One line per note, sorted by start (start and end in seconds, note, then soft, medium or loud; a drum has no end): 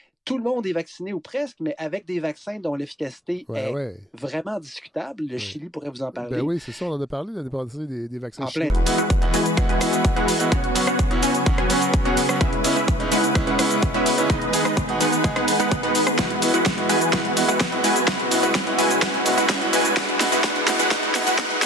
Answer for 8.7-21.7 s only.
8.70 10.50 E3 medium
8.70 8.95 G#3 loud
8.70 10.50 G#3 medium
8.70 12.37 B3 medium
8.70 8.95 E4 medium
8.70 8.95 F#4 medium
8.70 12.37 F#4 medium
8.70 8.95 B4 medium
8.70 10.50 B4 medium
8.70 8.95 F#5 loud
8.70 riser medium
8.75 closed hi-hat soft
8.86 8.98 G#3 medium
8.86 8.98 B3 medium
8.86 8.98 E4 medium
8.86 8.98 F#4 medium
8.86 open hi-hat loud
8.86 cabasa medium
8.98 9.31 G#3 medium
8.98 9.31 E4 medium
8.98 9.31 F#4 medium
8.98 9.31 B4 medium
8.98 9.31 F#5 medium
8.98 closed hi-hat soft
8.98 cabasa soft
9.10 kick loud
9.10 closed hi-hat medium
9.10 cabasa soft
9.21 9.40 G#3 medium
9.21 9.40 B3 medium
9.21 9.40 E4 medium
9.21 9.41 F#4 medium
9.21 closed hi-hat soft
9.34 9.66 G#3 medium
9.34 9.66 E4 medium
9.34 9.66 F#4 medium
9.34 9.66 B4 medium
9.34 9.66 G#5 medium
9.34 open hi-hat loud
9.34 cabasa medium
9.46 closed hi-hat soft
9.46 cabasa soft
9.57 9.75 G#3 medium
9.57 9.76 B3 medium
9.57 9.76 E4 medium
9.57 9.76 F#4 loud
9.57 kick loud
9.57 cross-stick medium
9.57 closed hi-hat medium
9.57 cabasa soft
9.69 10.14 G#3 medium
9.69 10.14 E4 medium
9.69 10.14 F#4 medium
9.69 10.14 B4 medium
9.69 10.14 G#5 medium
9.69 closed hi-hat soft
9.80 10.13 G#3 medium
9.80 10.13 B3 medium
9.80 10.14 E4 medium
9.80 10.14 F#4 loud
9.80 cross-stick medium
9.80 open hi-hat loud
9.80 cabasa medium
9.93 closed hi-hat soft
9.93 cabasa soft
10.05 kick loud
10.05 closed hi-hat medium
10.05 cabasa soft
10.16 10.35 G#3 medium
10.16 10.31 G#3 medium
10.16 10.35 B3 medium
10.16 10.31 E4 medium
10.16 10.35 E4 medium
10.16 10.31 F#4 medium
10.16 10.35 G#4 medium
10.16 10.31 B4 medium
10.16 10.31 F#5 loud
10.16 closed hi-hat soft
10.28 open hi-hat loud
10.28 cabasa medium
10.39 10.50 G#3 medium
10.39 10.50 B3 medium
10.39 10.51 E4 medium
10.39 10.51 F#4 medium
10.39 closed hi-hat soft
10.39 cabasa soft
10.52 14.26 C#3 medium
10.52 12.39 F#3 medium
10.52 10.84 B3 loud
10.52 10.84 C#4 medium
10.52 10.84 F#4 medium
10.52 21.65 B4 medium
10.52 10.84 C#5 medium
10.52 10.84 F#5 loud
10.52 kick loud
10.52 closed hi-hat medium
10.52 cabasa soft
10.64 closed hi-hat soft
10.75 10.87 F#3 medium
10.75 10.87 B3 medium
10.75 10.87 C#4 medium
10.75 10.87 F#4 medium
10.75 open hi-hat loud
10.75 cabasa medium
10.87 11.20 B3 medium
10.87 11.20 C#4 medium
10.87 11.20 F#4 medium
10.87 11.20 C#5 medium
10.87 11.20 F#5 medium
10.87 cross-stick medium
10.87 cabasa soft
10.99 kick loud
10.99 closed hi-hat medium
10.99 cabasa soft
11.10 11.29 F#3 medium
11.10 11.29 B3 medium
11.10 11.29 C#4 medium
11.10 11.30 E4 medium
11.10 closed hi-hat soft
11.23 11.55 B3 medium
11.23 11.55 C#4 medium
11.23 11.55 F#4 medium
11.23 11.55 C#5 medium
11.23 11.55 G#5 medium
11.23 open hi-hat loud
11.23 cabasa medium
11.34 closed hi-hat soft
11.34 cabasa soft
11.46 11.64 F#3 medium
11.46 11.65 B3 medium
11.46 11.65 C#4 medium
11.46 11.65 F#4 loud
11.46 kick loud
11.46 closed hi-hat medium
11.46 cabasa soft
11.58 12.03 B3 medium
11.58 12.03 C#4 medium
11.58 12.03 F#4 medium
11.58 12.03 C#5 medium
11.58 12.03 G#5 medium
11.58 cross-stick medium
11.58 closed hi-hat soft
11.69 12.02 F#3 medium
11.69 12.02 B3 medium
11.69 12.03 C#4 medium
11.69 12.03 F#4 loud
11.69 open hi-hat loud
11.69 cabasa medium
11.82 closed hi-hat soft
11.82 cabasa soft
11.94 kick loud
11.94 closed hi-hat medium
11.94 cabasa soft
12.05 12.23 F#3 medium
12.05 12.24 B3 medium
12.05 12.20 B3 medium
12.05 12.20 C#4 medium
12.05 12.24 C#4 medium
12.05 12.20 F#4 medium
12.05 12.24 G#4 medium
12.05 12.20 C#5 medium
12.05 12.20 F#5 loud
12.05 closed hi-hat soft
12.17 open hi-hat loud
12.17 cabasa medium
12.28 12.39 F#3 medium
12.28 12.39 B3 medium
12.28 12.40 C#4 medium
12.28 12.40 F#4 medium
12.28 cross-stick medium
12.28 closed hi-hat soft
12.28 cabasa soft
12.41 18.04 G#3 medium
12.41 12.73 G#3 loud
12.41 21.65 B3 medium
12.41 12.73 C#4 medium
12.41 14.28 E4 medium
12.41 12.73 E4 medium
12.41 12.73 B4 medium
12.41 12.73 E5 loud
12.41 kick loud
12.41 closed hi-hat medium
12.41 cabasa soft
12.53 closed hi-hat soft
12.64 12.76 G#3 medium
12.64 12.76 B3 medium
12.64 12.76 C#4 medium
12.64 12.76 E4 medium
12.64 open hi-hat loud
12.64 cabasa medium
12.76 13.09 G#3 medium
12.76 13.09 C#4 medium
12.76 13.09 E4 medium
12.76 13.09 B4 medium
12.76 13.09 E5 medium
12.76 closed hi-hat soft
12.76 cabasa soft
12.88 kick loud
12.88 closed hi-hat medium
12.88 cabasa soft
12.99 13.18 G#3 medium
12.99 13.18 B3 medium
12.99 13.18 C#4 medium
12.99 13.19 D#4 loud
12.99 closed hi-hat soft
13.12 13.44 G#3 medium
13.12 13.44 C#4 medium
13.12 13.44 E4 medium
13.12 13.44 B4 medium
13.12 13.44 F#5 medium
13.12 open hi-hat loud
13.12 cabasa medium
13.24 closed hi-hat soft
13.24 cabasa soft
13.35 13.53 G#3 medium
13.35 13.54 B3 medium
13.35 13.54 C#4 medium
13.35 13.54 E4 loud
13.35 kick loud
13.35 cross-stick medium
13.35 closed hi-hat medium
13.35 cabasa soft
13.47 13.91 G#3 medium
13.47 13.92 C#4 medium
13.47 13.92 E4 medium
13.47 13.92 B4 medium
13.47 13.92 F#5 medium
13.47 closed hi-hat soft
13.58 13.91 G#3 medium
13.58 13.92 B3 medium
13.58 13.92 C#4 medium
13.58 13.92 E4 loud
13.58 cross-stick medium
13.58 open hi-hat loud
13.58 cabasa medium
13.71 closed hi-hat soft
13.71 cabasa soft
13.82 kick loud
13.82 closed hi-hat medium
13.82 cabasa soft
13.94 14.13 G#3 medium
13.94 14.09 G#3 medium
13.94 14.13 B3 medium
13.94 14.09 C#4 medium
13.94 14.13 C#4 medium
13.94 14.09 E4 medium
13.94 14.13 F#4 medium
13.94 14.09 B4 medium
13.94 14.09 E5 loud
13.94 closed hi-hat soft
14.06 open hi-hat loud
14.06 cabasa medium
14.18 14.28 G#3 medium
14.18 14.28 B3 medium
14.18 14.29 C#4 medium
14.18 14.29 E4 medium
14.18 closed hi-hat soft
14.18 cabasa soft
14.30 16.17 D#3 medium
14.30 14.62 G#3 loud
14.30 14.62 B3 medium
14.30 14.62 D#4 medium
14.30 16.17 G#4 medium
14.30 14.62 B4 medium
14.30 14.62 D#5 loud
14.30 kick loud
14.30 closed hi-hat medium
14.30 cabasa soft
14.42 closed hi-hat soft
14.53 14.65 G#3 medium
14.53 14.65 B3 medium
14.53 14.65 D#4 medium
14.53 14.65 G#4 medium
14.53 open hi-hat loud
14.53 cabasa medium
14.65 14.98 G#3 medium
14.65 14.98 B3 medium
14.65 14.98 D#4 medium
14.65 14.98 B4 medium
14.65 14.98 D#5 medium
14.65 cross-stick medium
14.65 cabasa soft
14.77 kick loud
14.77 closed hi-hat medium
14.77 cabasa soft
14.88 15.07 G#3 medium
14.88 15.07 B3 medium
14.88 15.07 D#4 medium
14.88 15.08 F#4 loud
14.88 closed hi-hat soft
15.01 15.33 G#3 medium
15.01 15.33 B3 medium
15.01 15.33 D#4 medium
15.01 15.33 B4 medium
15.01 15.33 F#5 medium
15.01 open hi-hat loud
15.01 cabasa medium
15.12 closed hi-hat soft
15.12 cabasa soft
15.24 15.42 G#3 medium
15.24 15.43 B3 medium
15.24 15.43 D#4 medium
15.24 15.43 G#4 loud
15.24 kick loud
15.24 closed hi-hat medium
15.24 cabasa soft
15.36 15.57 G#3 medium
15.36 15.57 B3 medium
15.36 15.57 D#4 medium
15.36 15.57 B4 medium
15.36 15.57 F#5 medium
15.36 cross-stick medium
15.36 closed hi-hat soft
15.48 open hi-hat loud
15.48 cabasa medium
15.59 15.78 G#3 medium
15.59 15.74 G#3 medium
15.59 15.78 B3 medium
15.59 15.74 B3 medium
15.59 15.74 D#4 medium
15.59 15.78 D#4 medium
15.59 15.74 B4 medium
15.59 15.78 B4 medium
15.59 15.74 F#5 medium
15.59 cabasa soft
15.71 kick loud
15.71 closed hi-hat medium
15.71 cabasa soft
15.83 15.95 G#3 medium
15.83 16.16 G#3 medium
15.83 15.95 B3 medium
15.83 16.16 B3 medium
15.83 16.16 D#4 medium
15.83 15.95 D#4 medium
15.83 15.95 F#4 medium
15.83 16.16 B4 medium
15.83 16.16 F#5 loud
15.83 closed hi-hat soft
15.95 open hi-hat loud
15.95 cabasa medium
16.07 cross-stick medium
16.07 cabasa soft
16.19 18.06 E3 medium
16.19 16.51 G#3 loud
16.19 16.51 E4 medium
16.19 19.93 F#4 medium
16.19 16.51 F#4 medium
16.19 16.51 B4 medium
16.19 16.51 F#5 loud
16.19 kick loud
16.19 snare medium
16.19 closed hi-hat medium
16.19 cabasa soft
16.30 closed hi-hat soft
16.42 16.54 G#3 medium
16.42 16.54 B3 medium
16.42 16.54 E4 medium
16.42 16.54 F#4 medium
16.42 open hi-hat loud
16.42 cabasa medium
16.54 16.87 G#3 medium
16.54 16.87 E4 medium
16.54 16.87 F#4 medium
16.54 16.87 B4 medium
16.54 16.87 F#5 medium
16.54 closed hi-hat soft
16.54 cabasa soft
16.66 kick loud
16.66 snare soft
16.66 closed hi-hat medium
16.66 cabasa soft
16.77 16.96 G#3 medium
16.77 16.96 B3 medium
16.77 16.96 E4 medium
16.77 16.96 F#4 medium
16.77 closed hi-hat soft
16.89 17.11 G#3 medium
16.89 17.11 E4 medium
16.89 17.11 F#4 medium
16.89 17.11 B4 medium
16.89 17.11 G#5 medium
16.89 open hi-hat loud
16.89 cabasa medium
17.01 closed hi-hat soft
17.01 cabasa soft
17.13 17.46 G#3 loud
17.13 17.46 E4 medium
17.13 17.46 F#4 medium
17.13 17.46 B4 medium
17.13 17.46 F#5 loud
17.13 kick loud
17.13 snare medium
17.13 closed hi-hat medium
17.13 cabasa soft
17.25 closed hi-hat soft
17.36 17.48 G#3 medium
17.36 17.48 B3 medium
17.36 17.48 E4 medium
17.36 17.49 F#4 medium
17.36 open hi-hat loud
17.36 cabasa medium
17.48 17.81 G#3 medium
17.48 17.81 E4 medium
17.48 17.81 F#4 medium
17.48 17.81 B4 medium
17.48 17.81 F#5 medium
17.48 closed hi-hat soft
17.48 cabasa soft
17.60 kick loud
17.60 snare medium
17.60 closed hi-hat medium
17.60 cabasa soft
17.71 17.90 G#3 medium
17.71 17.90 B3 medium
17.71 17.91 E4 medium
17.71 17.91 F#4 medium
17.71 closed hi-hat soft
17.84 18.06 G#3 medium
17.84 18.06 E4 medium
17.84 18.06 F#4 medium
17.84 18.06 B4 medium
17.84 18.06 G#5 medium
17.84 open hi-hat loud
17.84 cabasa medium
17.96 closed hi-hat soft
17.96 cabasa soft
18.07 21.65 C#3 medium
18.07 19.95 F#3 medium
18.07 18.40 G#3 medium
18.07 18.40 E4 medium
18.07 18.40 F#4 medium
18.07 18.40 B4 medium
18.07 18.40 F#5 loud
18.07 kick loud
18.07 snare medium
18.07 closed hi-hat medium
18.07 cabasa soft
18.20 closed hi-hat soft
18.31 18.42 G#3 medium
18.31 18.43 B3 medium
18.31 18.43 E4 medium
18.31 18.43 F#4 medium
18.31 open hi-hat loud
18.31 cabasa medium
18.43 18.76 G#3 medium
18.43 18.76 E4 medium
18.43 18.76 F#4 medium
18.43 18.76 B4 medium
18.43 18.76 F#5 medium
18.43 closed hi-hat soft
18.43 cabasa soft
18.55 kick loud
18.55 snare medium
18.55 closed hi-hat medium
18.55 cabasa soft
18.66 18.85 G#3 medium
18.66 18.85 B3 medium
18.66 18.85 E4 medium
18.66 18.85 F#4 medium
18.66 closed hi-hat soft
18.78 19.00 G#3 medium
18.78 19.00 E4 medium
18.78 19.00 F#4 medium
18.78 19.00 B4 medium
18.78 19.00 G#5 medium
18.78 open hi-hat loud
18.78 cabasa medium
18.90 closed hi-hat soft
18.90 cabasa soft
19.02 19.35 G#3 loud
19.02 19.35 E4 medium
19.02 19.35 F#4 medium
19.02 19.35 B4 medium
19.02 19.35 F#5 loud
19.02 kick loud
19.02 snare medium
19.02 closed hi-hat medium
19.02 cabasa soft
19.14 closed hi-hat soft
19.25 19.37 G#3 medium
19.25 19.37 B3 medium
19.25 19.37 E4 medium
19.25 19.38 F#4 medium
19.25 open hi-hat loud
19.25 cabasa medium
19.38 19.70 G#3 medium
19.38 19.70 E4 medium
19.38 19.70 F#4 medium
19.38 19.70 B4 medium
19.38 19.70 F#5 medium
19.38 closed hi-hat soft
19.38 cabasa soft
19.49 kick loud
19.49 snare medium
19.49 closed hi-hat medium
19.49 cabasa soft
19.61 19.79 G#3 medium
19.61 19.80 B3 medium
19.61 19.80 E4 medium
19.61 19.80 F#4 medium
19.61 closed hi-hat soft
19.73 19.95 G#3 medium
19.73 19.95 E4 medium
19.73 19.95 F#4 medium
19.73 19.95 B4 medium
19.73 19.95 G#5 medium
19.73 open hi-hat loud
19.73 cabasa medium
19.85 closed hi-hat soft
19.85 cabasa soft
19.97 21.65 G#3 medium
19.97 20.29 G#3 loud
19.97 21.65 E4 medium
19.97 20.29 E4 medium
19.97 20.29 F#4 medium
19.97 20.29 B4 medium
19.97 20.29 F#5 loud
19.97 kick loud
19.97 snare medium
19.97 closed hi-hat medium
19.97 cabasa soft
20.09 closed hi-hat soft
20.20 20.32 G#3 medium
20.20 20.32 B3 medium
20.20 20.32 E4 medium
20.20 20.32 F#4 medium
20.20 snare medium
20.20 open hi-hat loud
20.20 cabasa medium
20.32 20.42 G#3 medium
20.32 20.42 E4 medium
20.32 20.42 F#4 medium
20.32 20.42 B4 medium
20.32 20.42 F#5 medium
20.32 closed hi-hat soft
20.32 cabasa soft
20.44 20.76 F#5 loud
20.44 kick loud
20.44 snare medium
20.44 closed hi-hat medium
20.44 cabasa soft
20.56 closed hi-hat soft
20.67 20.79 G#3 medium
20.67 20.79 B3 medium
20.67 20.79 E4 medium
20.67 20.79 F#4 loud
20.67 snare medium
20.67 open hi-hat loud
20.67 cabasa medium
20.79 20.89 G#3 medium
20.79 20.89 E4 medium
20.79 20.89 F#4 medium
20.79 20.89 B4 medium
20.79 20.89 F#5 medium
20.79 closed hi-hat soft
20.79 cabasa soft
20.91 21.24 G#3 loud
20.91 21.24 E4 medium
20.91 kick loud
20.91 snare medium
20.91 closed hi-hat medium
20.91 cabasa soft
21.03 closed hi-hat soft
21.14 21.26 G#3 medium
21.14 21.26 B3 medium
21.14 21.27 E4 medium
21.14 21.27 F#4 medium
21.14 snare medium
21.14 open hi-hat loud
21.14 cabasa medium
21.27 21.37 G#3 medium
21.27 21.37 E4 medium
21.27 21.37 F#4 medium
21.27 21.37 B4 medium
21.27 21.37 F#5 medium
21.27 closed hi-hat soft
21.27 cabasa soft
21.38 21.65 G#3 loud
21.38 21.65 F#4 medium
21.38 21.65 B4 medium
21.38 21.65 F#5 loud
21.38 kick loud
21.38 snare medium
21.38 closed hi-hat medium
21.38 cabasa soft
21.50 closed hi-hat soft
21.61 21.65 G#3 medium
21.61 21.65 B3 medium
21.61 21.65 E4 medium
21.61 snare medium
21.61 open hi-hat loud